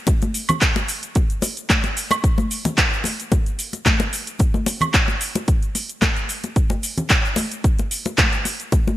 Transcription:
0.07 kick, closed hi-hat, muted conga, shaker
0.22 closed hi-hat, high conga, shaker
0.34 open hi-hat, shaker
0.49 closed hi-hat, muted conga, low conga, high woodblock, shaker
0.61 kick, clap, closed hi-hat, shaker
0.76 muted conga, shaker
0.88 open hi-hat, shaker
1.03 closed hi-hat, shaker
1.15 kick, closed hi-hat, muted conga, shaker
1.30 closed hi-hat, shaker
1.42 open hi-hat, muted conga, shaker
1.57 closed hi-hat, shaker
1.70 kick, clap, closed hi-hat, high conga, shaker
1.84 closed hi-hat, muted conga, shaker
1.97 open hi-hat, shaker
2.11 closed hi-hat, muted conga, high woodblock, shaker
2.24 kick, closed hi-hat, shaker
2.38 muted conga, high conga, shaker
2.51 open hi-hat, shaker
2.65 closed hi-hat, muted conga, low conga, shaker
2.78 kick, clap, closed hi-hat, shaker
2.93 shaker
3.04 open hi-hat, muted conga, high conga, shaker
3.20 closed hi-hat, shaker
3.32 kick, closed hi-hat, muted conga, shaker
3.46 closed hi-hat, shaker
3.59 open hi-hat, shaker
3.73 closed hi-hat, muted conga, shaker
3.86 kick, clap, closed hi-hat, high conga, shaker
4.00 closed hi-hat, muted conga, shaker
4.13 open hi-hat, shaker
4.27 closed hi-hat, shaker
4.39 kick, closed hi-hat, muted conga, shaker
4.54 high conga, shaker
4.66 open hi-hat, muted conga, shaker
4.81 closed hi-hat, low conga, high woodblock, shaker
4.94 kick, clap, closed hi-hat, shaker
5.08 muted conga, shaker
5.21 open hi-hat, shaker
5.35 closed hi-hat, muted conga, shaker
5.48 kick, closed hi-hat, shaker
5.63 closed hi-hat, shaker
5.75 open hi-hat, muted conga, shaker
5.89 closed hi-hat, shaker
6.02 kick, clap, closed hi-hat, muted conga, high conga, shaker
6.17 closed hi-hat, shaker
6.29 open hi-hat, shaker
6.44 closed hi-hat, muted conga, shaker
6.56 kick, closed hi-hat, shaker
6.70 muted conga, high conga, shaker
6.83 open hi-hat, shaker
6.98 closed hi-hat, low conga, shaker
7.09 kick, clap, closed hi-hat, muted conga, shaker
7.25 shaker
7.36 open hi-hat, muted conga, high conga, shaker
7.52 closed hi-hat, shaker
7.64 kick, closed hi-hat, shaker
7.79 closed hi-hat, muted conga, shaker
7.91 open hi-hat, shaker
8.06 closed hi-hat, muted conga, shaker
8.18 kick, clap, closed hi-hat, high conga, shaker
8.33 closed hi-hat, shaker
8.45 open hi-hat, muted conga, shaker
8.60 closed hi-hat, shaker
8.72 kick, closed hi-hat, muted conga, shaker
8.88 high conga, shaker

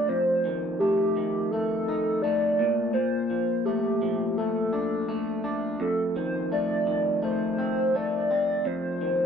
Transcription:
Already playing: F3 A3 D4 D5
0.09 F2 C5
0.45 D#3
0.80 A3 G4
1.17 D#3
1.51 A3 A4
1.88 D#4
2.22 A3 D5
2.59 A#2
2.94 A#2 C5
3.30 F3
3.65 A3 G4
4.02 F3
4.37 A3 A4
4.73 D4
5.08 A3
5.44 D4
5.80 F2 A4
6.16 D#3 C5
6.52 A3 D5
6.87 D#3
7.23 A3 C5
7.59 C4
7.95 A3 D5
8.31 C4
8.65 F2 C5
9.01 D#3

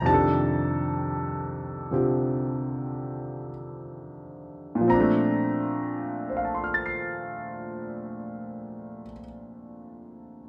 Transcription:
0.02 F2 C3
0.06 D#3 D4 A5
0.10 G4 A4
1.91 C3 D3 C4 F4 G4
4.75 A#2
4.81 F3
4.88 C4 A#5
4.94 D4
5.00 A3
6.30 C5
6.37 F5
6.45 A5
6.55 C6
6.64 F6
6.74 A6
6.86 C7

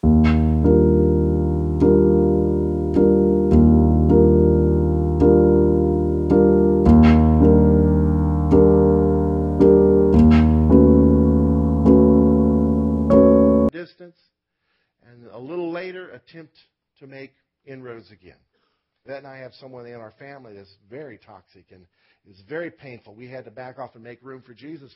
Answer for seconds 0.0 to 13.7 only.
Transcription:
0.03 D#2
0.63 G3 D4 F4 A#4
1.81 G3 D4 F4 A#4
2.96 G3 D4 F4 A#4
3.51 D#2
4.09 G3 D4 F4 A#4
5.20 G3 D4 F4 A#4
6.30 G3 D4 F4 A#4
6.86 D#2
7.40 G3 D4 G4 A#4
8.52 G3 D4 G4 A#4
9.59 G3 D4 G4 A#4
10.14 D#2
10.69 A3 C#4 F#4 B4
11.85 A3 C#4 F#4 B4
13.10 A3 C#4 F#4 B4 C#5

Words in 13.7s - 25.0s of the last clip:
distance. and a little later attempt to make inroads again. That and I have someone in our family that's very toxic and is very painful. We had to back off and make room for Jesus